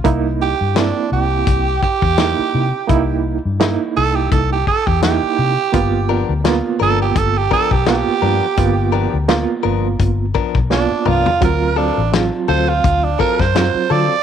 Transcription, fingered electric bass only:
X:1
M:4/4
L:1/16
Q:"Swing 16ths" 1/4=84
K:C
V:1 name="Fingered electric bass" clef=bass
C,,3 G,,2 z C,,2 C,,2 z E,,2 z C, z | C,,3 G,,2 z C,,2 C,,2 z E,,2 z C, z | G,,,3 D,,2 z G,,,2 G,,,2 z B,,,2 z G,, z | G,,,3 D,,2 z G,,,2 G,,,2 z B,,,2 z C,, z |
D,,3 A,,,2 z D,,2 D,,2 z ^F,,2 z D, z |]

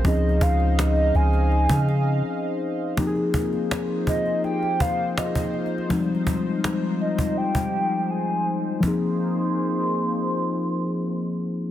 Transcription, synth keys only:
X:1
M:4/4
L:1/8
Q:1/4=82
K:Ab
V:1 name="Synth keys"
[F,CDEA]8 | [F,B,CEGA]8 | [F,G,A,CE_G]8 | [F,B,CEA]8 |]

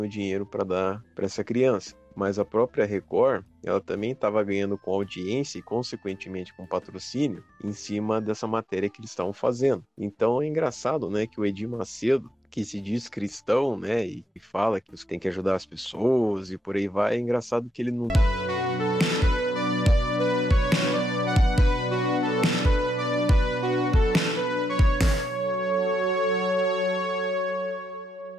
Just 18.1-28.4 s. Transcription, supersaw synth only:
X:1
M:4/4
L:1/16
Q:"Swing 16ths" 1/4=140
K:F#m
V:1 name="Supersaw synth"
B2 z F2 z A3 z B2 z d2 z | d2 z B2 z c3 z d2 z f2 z | B2 z F2 z A3 z B2 z d2 z | B2 z F2 z A3 z B2 z c2 z |
c16- | c16 |]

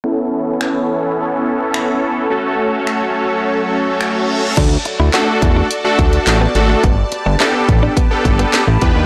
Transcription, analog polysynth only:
X:1
M:4/4
L:1/16
Q:1/4=106
K:D
V:1 name="Analog polysynth"
[B,CEA]16 | [A,CFA]16 | z4 [A,DFA]4 z [A,DFA]4 z [A,DFA]2 | z4 [B,DGA]4 z [B,DGA]4 z [B,DGB]2 |]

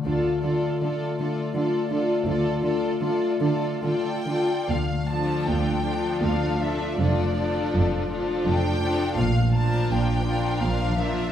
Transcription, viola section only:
X:1
M:3/4
L:1/8
Q:1/4=80
K:Dm
V:1 name="Viola section"
F F F F F F | F F F F F F | z [F,D]2 [F,D]2 [F,D] | [F,D] [F,D]2 [F,D]2 [F,D] |
z [F,D]2 [F,D]2 [F,D] |]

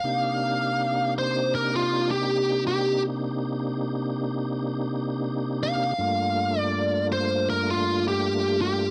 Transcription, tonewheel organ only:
X:1
M:4/4
L:1/8
Q:"Swing 16ths" 1/4=81
K:Cdor
V:1 name="Tonewheel organ"
[C,B,DEG]8- | [C,B,DEG]8 | [G,,A,B,DF]8 |]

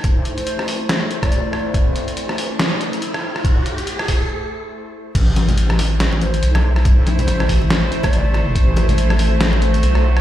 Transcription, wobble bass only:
X:1
M:4/4
L:1/8
Q:"Swing 16ths" 1/4=141
K:Ador
V:1 name="Wobble bass" clef=bass
B,,,2 A,,,3 z A,,,2 | A,,,6 B,,,2- | B,,,2 G,,,2 z4 | A,,,6 B,,,2- |
B,,,2 A,,,3 z A,,,2 | A,,,6 B,,,2 |]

